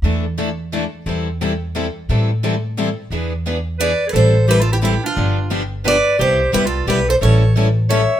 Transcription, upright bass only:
X:1
M:3/4
L:1/8
Q:"Swing" 1/4=176
K:Am
V:1 name="Upright bass" clef=bass
E,,6 | E,,6 | A,,6 | E,,6 |
A,,,6 | G,,,6 | C,,2 C,,2 B,,,2 | A,,,6 |]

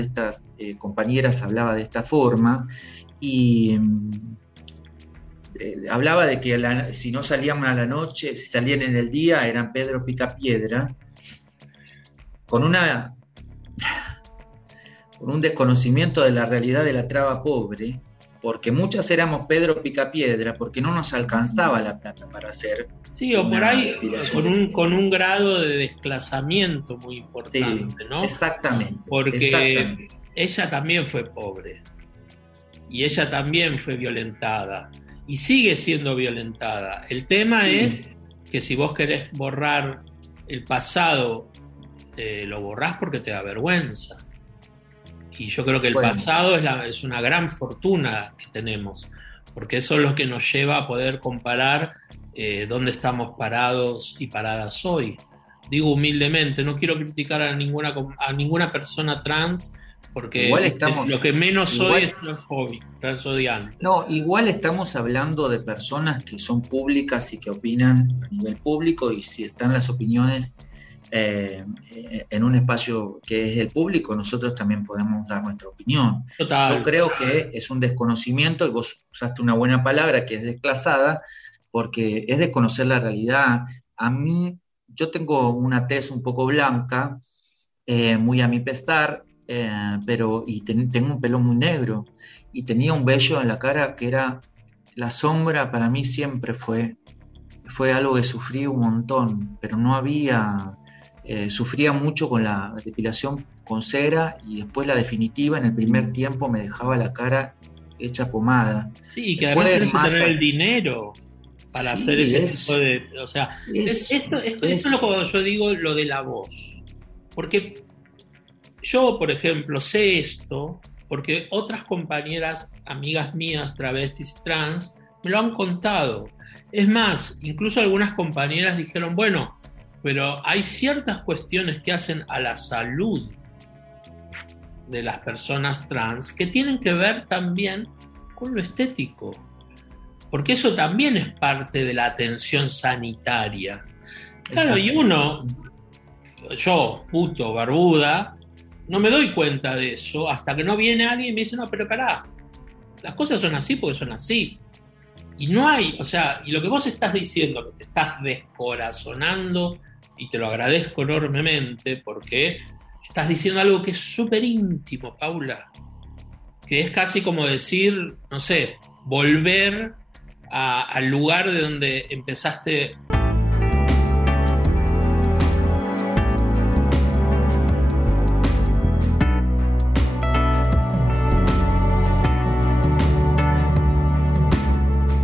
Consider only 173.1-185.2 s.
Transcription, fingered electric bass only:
X:1
M:4/4
L:1/16
Q:"Swing 16ths" 1/4=79
K:Bm
V:1 name="Fingered electric bass" clef=bass
A,,,3 C,,4- C,, E,,,6 z2 | A,,,3 C,,6- C,, G,,,4 E,,,2 | B,,,8- B,,,3 F,,,4- F,,, | B,,,3 D,,8- D,, C,,4 |]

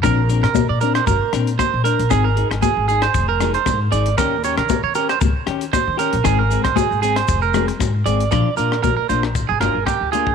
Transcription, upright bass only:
X:1
M:4/4
L:1/16
Q:"Swing 16ths" 1/4=116
K:Bbmix
V:1 name="Upright bass" clef=bass
B,,,3 B,,2 B,,3 G,,, z B,,2 z B,,2 B,,, | A,,,3 A,,, z A,,,3 F,,,4 A,,2 A,,,2 | E,,3 E,2 E,3 _D,, z E,2 z E,2 B,,, | A,,,3 A,,, z A,,,3 F,,,4 A,,2 A,,,2 |
B,,, z B,,2 B,,, z B,,,3 G,,, G,,, G,,, z D,,3 |]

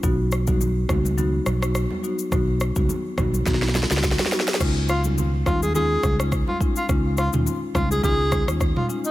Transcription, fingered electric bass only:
X:1
M:4/4
L:1/16
Q:"Swing 16ths" 1/4=105
K:Dbmix
V:1 name="Fingered electric bass" clef=bass
C,,6 D,,4 C,,3 z3 | C,,3 D,, z2 C,,2 C,,3 D,,2 z3 | D,,6 E,,4 D,,3 z3 | D,,3 E,, z2 D,,2 D,,3 E,,2 z3 |]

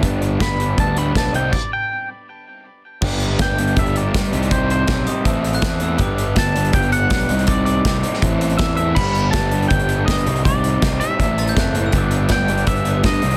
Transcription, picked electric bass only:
X:1
M:4/4
L:1/8
Q:1/4=161
K:G
V:1 name="Picked electric bass" clef=bass
G,,,2 G,,,2 D,,2 B,,, C,, | z8 | G,,,2 G,,,2 G,,,2 G,, C,,- | C,,2 B,,, z A,,,2 E,,2 |
G,,,2 G,,,2 G,,,2 B,,, C,,- | C,,2 C,, z A,,,2 E,,2 | G,,,2 G,,,2 G,,,2 G,,, C,,- | C,,2 C,, z A,,,2 F,,,2 |
G,,,2 G,,,2 G,,,2 G,, C,, |]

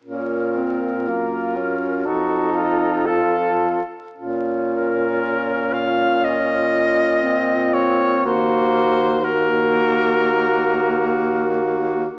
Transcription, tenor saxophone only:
X:1
M:4/4
L:1/8
Q:1/4=60
K:Bbm
V:1 name="Tenor saxophone"
D C B, D E2 F z | D6 C2 | B,2 B,6 |]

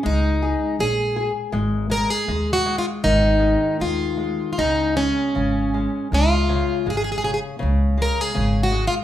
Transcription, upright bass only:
X:1
M:2/4
L:1/8
Q:1/4=80
K:Db
V:1 name="Upright bass" clef=bass
D,,2 B,,,2 | A,,,2 E,,2 | A,,,2 E,,2 | D,,2 A,,,2 |
D,,2 A,,,2 | D,,2 A,,,2 |]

